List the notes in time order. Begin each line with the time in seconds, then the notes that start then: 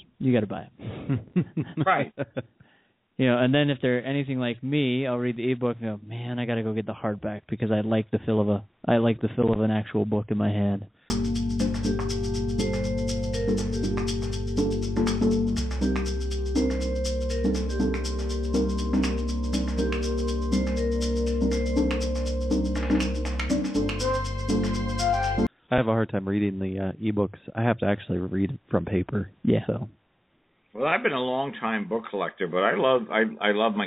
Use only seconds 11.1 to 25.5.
Already playing: G1 A#3 G4 F5 A5
11.10 finger snap, snare, shekere
11.24 closed hi-hat, shekere
11.35 tambourine, shekere
11.50 shekere
11.59 G3 A#3 D4 F4 C5, snare, tambourine, shekere
11.74 snare, shekere
11.84 G3 A#3 D4 F4 G4 A4, tambourine, shekere
11.99 finger snap, shekere
12.09 tambourine, shekere
12.24 shekere
12.34 tambourine, shekere
12.49 shekere
12.58 G3 A#3 D4 F4 A4 C5, tambourine, shekere
12.73 snare, shekere
12.84 tambourine, shekere
12.98 shekere
13.08 tambourine, shekere
13.23 shekere
13.33 A#4, open hi-hat, shekere
13.47 G3 A#3 D4 F4 A4, shekere
13.58 snare, tambourine, shekere
13.73 G4, shekere
13.83 G3 A#3 D4 F4 G4, tambourine, shekere
13.97 finger snap, shekere
14.08 tambourine, shekere
14.22 snare, shekere
14.33 tambourine, shekere
14.47 shekere
14.57 G3 A#3 D4 F4 A4, tambourine, shekere
14.71 shekere
14.82 tambourine, shekere
14.96 G3 A#3 D4 F4 A4, snare, shekere
15.07 finger snap, snare, shekere
15.21 G3 A#3 D4 F4 A4, closed hi-hat, shekere
15.31 tambourine, shekere
15.47 shekere
15.56 C2 A#4 D5 C6, snare, tambourine, shekere
15.71 snare, shekere
15.81 G3 C4 D4 D#4 G4 A#4, tambourine, shekere
15.96 finger snap, shekere
16.06 tambourine, shekere
16.21 shekere
16.31 tambourine, shekere
16.45 shekere
16.55 G3 C4 D4 D#4 A#4 C5, tambourine, shekere
16.70 snare, shekere
16.80 tambourine, shekere
16.95 shekere
17.05 tambourine, shekere
17.21 shekere
17.30 A#4, open hi-hat, shekere
17.44 G3 C4 D4 D#4 A4 A#4, shekere
17.55 snare, tambourine, shekere
17.69 G4, shekere
17.79 G3 C4 D4 D#4 A4, tambourine, shekere
17.94 finger snap, shekere
18.04 tambourine, shekere
18.19 snare, shekere
18.29 tambourine, shekere
18.44 shekere
18.54 G3 C4 D4 D#4 A#4, tambourine, shekere
18.69 shekere
18.78 tambourine, shekere
18.93 G3 C4 D4 D#4 A#4, snare, shekere
19.04 finger snap, snare, shekere
19.18 closed hi-hat, shekere
19.28 tambourine, shekere
19.43 shekere
19.53 G3 C4 D4 D#4 D5, snare, tambourine, shekere
19.68 snare, shekere
19.78 G3 C4 D4 D#4 G4 A#4, tambourine, shekere
19.92 finger snap, shekere
20.03 tambourine, shekere
20.18 shekere
20.28 tambourine, shekere
20.42 shekere
20.52 G3 C4 D4 D#4 A#4 C5, tambourine, shekere
20.66 snare, shekere
20.76 A#4, tambourine, shekere
20.92 shekere
21.02 tambourine, shekere
21.16 shekere
21.27 open hi-hat, shekere
21.41 G3 C4 D4 D#4 A#4, shekere
21.52 C5, snare, tambourine, shekere
21.66 shekere
21.76 G3 C4 D4 D#4 A4, tambourine, shekere
21.91 finger snap, shekere
22.01 tambourine, shekere
22.15 snare, shekere
22.26 tambourine, shekere
22.41 shekere
22.50 G3 C4 D4 D#4 A#4, tambourine, shekere
22.65 shekere
22.75 snare, tambourine, shekere
22.83 snare, tambourine
22.90 G3 C4 D4 D#4 A#4, snare, tambourine, shekere
22.95 snare, tambourine
23.00 finger snap, shekere
23.15 closed hi-hat, shekere
23.25 snare, tambourine, shekere
23.39 finger snap, shekere
23.50 G3 C4 D4 D#4 D5, snare, tambourine, shekere
23.64 snare, shekere
23.74 G1 G3 A#3 D4 F4 A4 C5 F5 G5 C6, tambourine, shekere
23.89 finger snap, shekere
23.99 C5, tambourine, shekere
24.14 shekere
24.24 tambourine, shekere
24.39 shekere
24.48 G3 A#3 D4 F4 A4, tambourine, shekere
24.63 snare, shekere
24.74 tambourine, shekere
24.89 shekere
24.99 F5, tambourine, shekere
25.13 G5, shekere
25.23 open hi-hat, shekere
25.38 G3 A#3 D4 F4 A4, shekere